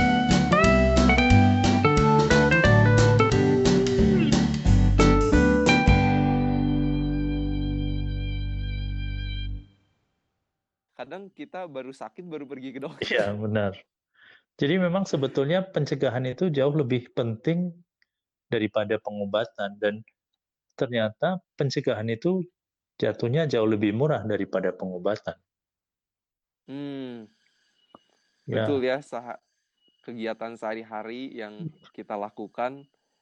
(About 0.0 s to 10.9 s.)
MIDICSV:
0, 0, Header, 1, 6, 480
1, 0, Start_track
1, 0, Key_signature, 1, "major"
1, 0, Tempo, 335383
1, 905, Time_signature, 4, 2, 24, 8
1, 15576, End_track
2, 0, Start_track
2, 0, Title_t, "Electric slide guitar"
2, 0, Program_c, 0, 29
2, 0, Note_on_c, 0, 78, 100
2, 753, Note_on_c, 0, 76, 102
2, 761, Note_off_c, 0, 78, 0
2, 1566, Note_on_c, 0, 78, 74
2, 1599, Note_off_c, 0, 76, 0
2, 1688, Note_off_c, 0, 78, 0
2, 1693, Note_on_c, 0, 79, 113
2, 2642, Note_on_c, 0, 69, 95
2, 2679, Note_off_c, 0, 79, 0
2, 3292, Note_off_c, 0, 69, 0
2, 3297, Note_on_c, 0, 71, 100
2, 3591, Note_off_c, 0, 71, 0
2, 3597, Note_on_c, 0, 72, 92
2, 3775, Note_on_c, 0, 74, 88
2, 3786, Note_off_c, 0, 72, 0
2, 4087, Note_on_c, 0, 71, 93
2, 4091, Note_off_c, 0, 74, 0
2, 4572, Note_off_c, 0, 71, 0
2, 4578, Note_on_c, 0, 69, 80
2, 4749, Note_off_c, 0, 69, 0
2, 4754, Note_on_c, 0, 67, 79
2, 6132, Note_off_c, 0, 67, 0
2, 7151, Note_on_c, 0, 69, 88
2, 7594, Note_off_c, 0, 69, 0
2, 7635, Note_on_c, 0, 71, 79
2, 8077, Note_off_c, 0, 71, 0
2, 8141, Note_on_c, 0, 79, 92
2, 8404, Note_off_c, 0, 79, 0
2, 8428, Note_on_c, 0, 79, 77
2, 13524, Note_off_c, 0, 79, 0
2, 15576, End_track
3, 0, Start_track
3, 0, Title_t, "Steel-string acoustic guitar"
3, 0, Program_c, 1, 25
3, 0, Note_on_c, 1, 50, 53
3, 0, Note_on_c, 1, 54, 53
3, 0, Note_on_c, 1, 59, 59
3, 0, Note_on_c, 1, 62, 54
3, 0, Note_on_c, 1, 67, 62
3, 241, Note_off_c, 1, 50, 0
3, 247, Note_off_c, 1, 54, 0
3, 248, Note_off_c, 1, 59, 0
3, 251, Note_off_c, 1, 62, 0
3, 253, Note_off_c, 1, 67, 0
3, 408, Note_on_c, 1, 54, 66
3, 409, Note_on_c, 1, 50, 67
3, 415, Note_on_c, 1, 59, 59
3, 418, Note_on_c, 1, 62, 72
3, 423, Note_on_c, 1, 67, 71
3, 578, Note_off_c, 1, 54, 0
3, 579, Note_off_c, 1, 50, 0
3, 582, Note_off_c, 1, 59, 0
3, 584, Note_off_c, 1, 62, 0
3, 586, Note_off_c, 1, 67, 0
3, 899, Note_on_c, 1, 48, 49
3, 901, Note_on_c, 1, 55, 50
3, 906, Note_on_c, 1, 59, 57
3, 910, Note_on_c, 1, 64, 55
3, 912, Note_on_c, 1, 67, 59
3, 1206, Note_off_c, 1, 48, 0
3, 1207, Note_off_c, 1, 55, 0
3, 1210, Note_off_c, 1, 59, 0
3, 1212, Note_off_c, 1, 64, 0
3, 1213, Note_off_c, 1, 67, 0
3, 1371, Note_on_c, 1, 48, 80
3, 1373, Note_on_c, 1, 55, 74
3, 1379, Note_on_c, 1, 59, 83
3, 1386, Note_on_c, 1, 64, 85
3, 1391, Note_on_c, 1, 67, 81
3, 1540, Note_off_c, 1, 48, 0
3, 1541, Note_off_c, 1, 55, 0
3, 1544, Note_off_c, 1, 59, 0
3, 1548, Note_off_c, 1, 64, 0
3, 1550, Note_off_c, 1, 67, 0
3, 1860, Note_on_c, 1, 48, 50
3, 1868, Note_on_c, 1, 55, 55
3, 1874, Note_on_c, 1, 59, 61
3, 1878, Note_on_c, 1, 64, 58
3, 1880, Note_on_c, 1, 67, 63
3, 2167, Note_off_c, 1, 48, 0
3, 2171, Note_off_c, 1, 55, 0
3, 2174, Note_off_c, 1, 59, 0
3, 2176, Note_off_c, 1, 64, 0
3, 2177, Note_off_c, 1, 67, 0
3, 2337, Note_on_c, 1, 48, 65
3, 2346, Note_on_c, 1, 55, 69
3, 2349, Note_on_c, 1, 64, 68
3, 2350, Note_on_c, 1, 59, 66
3, 2356, Note_on_c, 1, 67, 76
3, 2503, Note_off_c, 1, 48, 0
3, 2508, Note_off_c, 1, 55, 0
3, 2509, Note_off_c, 1, 64, 0
3, 2510, Note_off_c, 1, 59, 0
3, 2513, Note_off_c, 1, 67, 0
3, 2804, Note_on_c, 1, 50, 55
3, 2814, Note_on_c, 1, 57, 58
3, 2821, Note_on_c, 1, 62, 59
3, 2829, Note_on_c, 1, 66, 60
3, 2833, Note_on_c, 1, 69, 68
3, 3119, Note_off_c, 1, 50, 0
3, 3124, Note_off_c, 1, 57, 0
3, 3128, Note_off_c, 1, 62, 0
3, 3131, Note_off_c, 1, 66, 0
3, 3133, Note_off_c, 1, 69, 0
3, 3295, Note_on_c, 1, 50, 73
3, 3302, Note_on_c, 1, 57, 82
3, 3302, Note_on_c, 1, 62, 75
3, 3309, Note_on_c, 1, 66, 77
3, 3315, Note_on_c, 1, 69, 83
3, 3462, Note_off_c, 1, 50, 0
3, 3466, Note_off_c, 1, 57, 0
3, 3466, Note_off_c, 1, 62, 0
3, 3470, Note_off_c, 1, 66, 0
3, 3472, Note_off_c, 1, 69, 0
3, 3772, Note_on_c, 1, 50, 56
3, 3781, Note_on_c, 1, 57, 60
3, 3785, Note_on_c, 1, 62, 61
3, 3792, Note_on_c, 1, 66, 56
3, 3798, Note_on_c, 1, 69, 52
3, 4083, Note_off_c, 1, 50, 0
3, 4087, Note_off_c, 1, 57, 0
3, 4089, Note_off_c, 1, 62, 0
3, 4093, Note_off_c, 1, 66, 0
3, 4096, Note_off_c, 1, 69, 0
3, 4250, Note_on_c, 1, 50, 63
3, 4253, Note_on_c, 1, 57, 64
3, 4258, Note_on_c, 1, 62, 66
3, 4268, Note_on_c, 1, 66, 76
3, 4272, Note_on_c, 1, 69, 78
3, 4420, Note_off_c, 1, 50, 0
3, 4421, Note_off_c, 1, 57, 0
3, 4424, Note_off_c, 1, 62, 0
3, 4428, Note_off_c, 1, 66, 0
3, 4431, Note_off_c, 1, 69, 0
3, 4736, Note_on_c, 1, 50, 55
3, 4743, Note_on_c, 1, 54, 61
3, 4748, Note_on_c, 1, 59, 58
3, 4750, Note_on_c, 1, 62, 58
3, 4760, Note_on_c, 1, 67, 60
3, 5045, Note_off_c, 1, 50, 0
3, 5048, Note_off_c, 1, 54, 0
3, 5051, Note_off_c, 1, 59, 0
3, 5052, Note_off_c, 1, 62, 0
3, 5057, Note_off_c, 1, 67, 0
3, 5218, Note_on_c, 1, 50, 77
3, 5224, Note_on_c, 1, 54, 70
3, 5232, Note_on_c, 1, 59, 72
3, 5238, Note_on_c, 1, 67, 92
3, 5240, Note_on_c, 1, 62, 84
3, 5383, Note_off_c, 1, 50, 0
3, 5387, Note_off_c, 1, 54, 0
3, 5390, Note_off_c, 1, 59, 0
3, 5393, Note_off_c, 1, 67, 0
3, 5394, Note_off_c, 1, 62, 0
3, 5687, Note_on_c, 1, 50, 56
3, 5696, Note_on_c, 1, 54, 58
3, 5697, Note_on_c, 1, 59, 58
3, 5697, Note_on_c, 1, 62, 57
3, 5709, Note_on_c, 1, 67, 56
3, 6000, Note_off_c, 1, 50, 0
3, 6004, Note_off_c, 1, 54, 0
3, 6005, Note_off_c, 1, 59, 0
3, 6005, Note_off_c, 1, 62, 0
3, 6011, Note_off_c, 1, 67, 0
3, 6173, Note_on_c, 1, 50, 68
3, 6177, Note_on_c, 1, 54, 70
3, 6184, Note_on_c, 1, 59, 65
3, 6190, Note_on_c, 1, 62, 66
3, 6192, Note_on_c, 1, 67, 71
3, 6341, Note_off_c, 1, 50, 0
3, 6343, Note_off_c, 1, 54, 0
3, 6346, Note_off_c, 1, 59, 0
3, 6349, Note_off_c, 1, 62, 0
3, 6350, Note_off_c, 1, 67, 0
3, 6649, Note_on_c, 1, 50, 55
3, 6659, Note_on_c, 1, 59, 60
3, 6660, Note_on_c, 1, 54, 58
3, 6669, Note_on_c, 1, 62, 57
3, 6672, Note_on_c, 1, 67, 54
3, 6961, Note_off_c, 1, 50, 0
3, 6966, Note_off_c, 1, 54, 0
3, 6966, Note_off_c, 1, 59, 0
3, 6971, Note_off_c, 1, 62, 0
3, 6972, Note_off_c, 1, 67, 0
3, 7132, Note_on_c, 1, 50, 74
3, 7142, Note_on_c, 1, 54, 77
3, 7150, Note_on_c, 1, 59, 77
3, 7156, Note_on_c, 1, 62, 73
3, 7160, Note_on_c, 1, 67, 91
3, 7300, Note_off_c, 1, 50, 0
3, 7305, Note_off_c, 1, 54, 0
3, 7309, Note_off_c, 1, 59, 0
3, 7312, Note_off_c, 1, 62, 0
3, 7314, Note_off_c, 1, 67, 0
3, 7624, Note_on_c, 1, 50, 56
3, 7634, Note_on_c, 1, 54, 56
3, 7634, Note_on_c, 1, 59, 54
3, 7639, Note_on_c, 1, 62, 60
3, 7644, Note_on_c, 1, 67, 60
3, 7928, Note_off_c, 1, 50, 0
3, 7933, Note_off_c, 1, 54, 0
3, 7933, Note_off_c, 1, 59, 0
3, 7935, Note_off_c, 1, 62, 0
3, 7938, Note_off_c, 1, 67, 0
3, 8106, Note_on_c, 1, 50, 61
3, 8108, Note_on_c, 1, 54, 65
3, 8117, Note_on_c, 1, 59, 72
3, 8118, Note_on_c, 1, 62, 72
3, 8129, Note_on_c, 1, 67, 67
3, 8267, Note_off_c, 1, 50, 0
3, 8268, Note_off_c, 1, 54, 0
3, 8273, Note_off_c, 1, 59, 0
3, 8273, Note_off_c, 1, 62, 0
3, 8279, Note_off_c, 1, 67, 0
3, 8386, Note_on_c, 1, 43, 71
3, 8399, Note_on_c, 1, 50, 73
3, 8423, Note_on_c, 1, 59, 71
3, 8431, Note_on_c, 1, 62, 76
3, 8440, Note_on_c, 1, 67, 71
3, 13667, Note_off_c, 1, 43, 0
3, 13679, Note_off_c, 1, 50, 0
3, 13704, Note_off_c, 1, 59, 0
3, 13711, Note_off_c, 1, 62, 0
3, 13721, Note_off_c, 1, 67, 0
3, 15576, End_track
4, 0, Start_track
4, 0, Title_t, "Hollow-body jazz guitar"
4, 0, Program_c, 2, 26
4, 0, Note_on_c, 2, 59, 83
4, 670, Note_off_c, 2, 59, 0
4, 730, Note_on_c, 2, 55, 82
4, 1506, Note_off_c, 2, 55, 0
4, 1554, Note_on_c, 2, 57, 74
4, 1675, Note_off_c, 2, 57, 0
4, 1682, Note_on_c, 2, 59, 92
4, 2588, Note_off_c, 2, 59, 0
4, 2645, Note_on_c, 2, 50, 80
4, 3259, Note_off_c, 2, 50, 0
4, 3305, Note_on_c, 2, 50, 79
4, 3586, Note_off_c, 2, 50, 0
4, 3607, Note_on_c, 2, 52, 73
4, 3768, Note_off_c, 2, 52, 0
4, 3774, Note_on_c, 2, 54, 89
4, 4084, Note_off_c, 2, 54, 0
4, 4084, Note_on_c, 2, 50, 74
4, 4565, Note_on_c, 2, 48, 71
4, 4566, Note_off_c, 2, 50, 0
4, 4732, Note_off_c, 2, 48, 0
4, 4738, Note_on_c, 2, 47, 67
4, 6124, Note_off_c, 2, 47, 0
4, 7142, Note_on_c, 2, 62, 61
4, 7590, Note_off_c, 2, 62, 0
4, 7618, Note_on_c, 2, 62, 79
4, 8068, Note_off_c, 2, 62, 0
4, 8102, Note_on_c, 2, 71, 79
4, 8383, Note_off_c, 2, 71, 0
4, 8390, Note_on_c, 2, 59, 63
4, 13613, Note_off_c, 2, 59, 0
4, 15576, End_track
5, 0, Start_track
5, 0, Title_t, "Upright bass"
5, 0, Program_c, 3, 32
5, 0, Note_on_c, 3, 38, 86
5, 718, Note_off_c, 3, 38, 0
5, 910, Note_on_c, 3, 36, 74
5, 1677, Note_off_c, 3, 36, 0
5, 1861, Note_on_c, 3, 43, 91
5, 2631, Note_off_c, 3, 43, 0
5, 2821, Note_on_c, 3, 38, 80
5, 3591, Note_off_c, 3, 38, 0
5, 3789, Note_on_c, 3, 33, 86
5, 4556, Note_off_c, 3, 33, 0
5, 4746, Note_on_c, 3, 31, 77
5, 5513, Note_off_c, 3, 31, 0
5, 5701, Note_on_c, 3, 38, 91
5, 6470, Note_off_c, 3, 38, 0
5, 6668, Note_on_c, 3, 31, 77
5, 7434, Note_off_c, 3, 31, 0
5, 7630, Note_on_c, 3, 38, 77
5, 8253, Note_off_c, 3, 38, 0
5, 8411, Note_on_c, 3, 31, 84
5, 13634, Note_off_c, 3, 31, 0
5, 15576, End_track
6, 0, Start_track
6, 0, Title_t, "Drums"
6, 432, Note_on_c, 9, 36, 26
6, 438, Note_on_c, 9, 38, 68
6, 438, Note_on_c, 9, 44, 55
6, 438, Note_on_c, 9, 51, 67
6, 575, Note_off_c, 9, 36, 0
6, 581, Note_off_c, 9, 38, 0
6, 581, Note_off_c, 9, 44, 0
6, 581, Note_off_c, 9, 51, 0
6, 741, Note_on_c, 9, 51, 43
6, 884, Note_off_c, 9, 51, 0
6, 910, Note_on_c, 9, 36, 21
6, 916, Note_on_c, 9, 51, 74
6, 1053, Note_off_c, 9, 36, 0
6, 1059, Note_off_c, 9, 51, 0
6, 1385, Note_on_c, 9, 36, 20
6, 1387, Note_on_c, 9, 38, 61
6, 1387, Note_on_c, 9, 44, 56
6, 1387, Note_on_c, 9, 51, 67
6, 1529, Note_off_c, 9, 36, 0
6, 1530, Note_off_c, 9, 38, 0
6, 1530, Note_off_c, 9, 44, 0
6, 1530, Note_off_c, 9, 51, 0
6, 1688, Note_on_c, 9, 51, 48
6, 1832, Note_off_c, 9, 51, 0
6, 1860, Note_on_c, 9, 51, 62
6, 1863, Note_on_c, 9, 36, 20
6, 2003, Note_off_c, 9, 51, 0
6, 2007, Note_off_c, 9, 36, 0
6, 2342, Note_on_c, 9, 36, 20
6, 2343, Note_on_c, 9, 38, 71
6, 2343, Note_on_c, 9, 44, 59
6, 2343, Note_on_c, 9, 51, 65
6, 2485, Note_off_c, 9, 36, 0
6, 2486, Note_off_c, 9, 38, 0
6, 2486, Note_off_c, 9, 44, 0
6, 2486, Note_off_c, 9, 51, 0
6, 2820, Note_on_c, 9, 51, 66
6, 2822, Note_on_c, 9, 36, 27
6, 2963, Note_off_c, 9, 51, 0
6, 2965, Note_off_c, 9, 36, 0
6, 3119, Note_on_c, 9, 38, 53
6, 3262, Note_off_c, 9, 38, 0
6, 3302, Note_on_c, 9, 38, 71
6, 3302, Note_on_c, 9, 44, 49
6, 3302, Note_on_c, 9, 51, 72
6, 3306, Note_on_c, 9, 36, 24
6, 3445, Note_off_c, 9, 38, 0
6, 3445, Note_off_c, 9, 44, 0
6, 3445, Note_off_c, 9, 51, 0
6, 3449, Note_off_c, 9, 36, 0
6, 3608, Note_on_c, 9, 51, 44
6, 3751, Note_off_c, 9, 51, 0
6, 3788, Note_on_c, 9, 36, 25
6, 3789, Note_on_c, 9, 51, 55
6, 3931, Note_off_c, 9, 36, 0
6, 3932, Note_off_c, 9, 51, 0
6, 4261, Note_on_c, 9, 38, 66
6, 4261, Note_on_c, 9, 44, 55
6, 4261, Note_on_c, 9, 51, 60
6, 4267, Note_on_c, 9, 36, 22
6, 4404, Note_off_c, 9, 38, 0
6, 4404, Note_off_c, 9, 44, 0
6, 4404, Note_off_c, 9, 51, 0
6, 4410, Note_off_c, 9, 36, 0
6, 4562, Note_on_c, 9, 51, 42
6, 4705, Note_off_c, 9, 51, 0
6, 4744, Note_on_c, 9, 51, 64
6, 4746, Note_on_c, 9, 36, 19
6, 4887, Note_off_c, 9, 51, 0
6, 4889, Note_off_c, 9, 36, 0
6, 5226, Note_on_c, 9, 36, 22
6, 5227, Note_on_c, 9, 38, 68
6, 5227, Note_on_c, 9, 44, 55
6, 5227, Note_on_c, 9, 51, 68
6, 5369, Note_off_c, 9, 36, 0
6, 5370, Note_off_c, 9, 38, 0
6, 5370, Note_off_c, 9, 44, 0
6, 5370, Note_off_c, 9, 51, 0
6, 5529, Note_on_c, 9, 51, 75
6, 5672, Note_off_c, 9, 51, 0
6, 5705, Note_on_c, 9, 36, 20
6, 5848, Note_off_c, 9, 36, 0
6, 6185, Note_on_c, 9, 38, 72
6, 6185, Note_on_c, 9, 44, 57
6, 6185, Note_on_c, 9, 51, 67
6, 6186, Note_on_c, 9, 36, 19
6, 6328, Note_off_c, 9, 38, 0
6, 6328, Note_off_c, 9, 44, 0
6, 6328, Note_off_c, 9, 51, 0
6, 6329, Note_off_c, 9, 36, 0
6, 6496, Note_on_c, 9, 51, 41
6, 6639, Note_off_c, 9, 51, 0
6, 6669, Note_on_c, 9, 36, 36
6, 6675, Note_on_c, 9, 46, 46
6, 6812, Note_off_c, 9, 36, 0
6, 6818, Note_off_c, 9, 46, 0
6, 7148, Note_on_c, 9, 38, 68
6, 7148, Note_on_c, 9, 42, 53
6, 7291, Note_off_c, 9, 38, 0
6, 7291, Note_off_c, 9, 42, 0
6, 7449, Note_on_c, 9, 46, 39
6, 7592, Note_off_c, 9, 46, 0
6, 7628, Note_on_c, 9, 36, 31
6, 7629, Note_on_c, 9, 46, 40
6, 7771, Note_off_c, 9, 36, 0
6, 7772, Note_off_c, 9, 46, 0
6, 8101, Note_on_c, 9, 38, 65
6, 8101, Note_on_c, 9, 42, 47
6, 8244, Note_off_c, 9, 38, 0
6, 8244, Note_off_c, 9, 42, 0
6, 8404, Note_on_c, 9, 49, 50
6, 8410, Note_on_c, 9, 36, 53
6, 8547, Note_off_c, 9, 49, 0
6, 8554, Note_off_c, 9, 36, 0
6, 15576, End_track
0, 0, End_of_file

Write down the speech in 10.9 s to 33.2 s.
kadang kita baru sakit baru pergi ke dokter. Iya, benar. Jadi memang sebetulnya pencegahan itu jauh lebih penting daripada pengobatan dan ternyata pencegahan itu jatuhnya jauh lebih murah daripada pengobatan. Hmm, Ya, betul ya, sah- kegiatan sehari-hari yang kita lakukan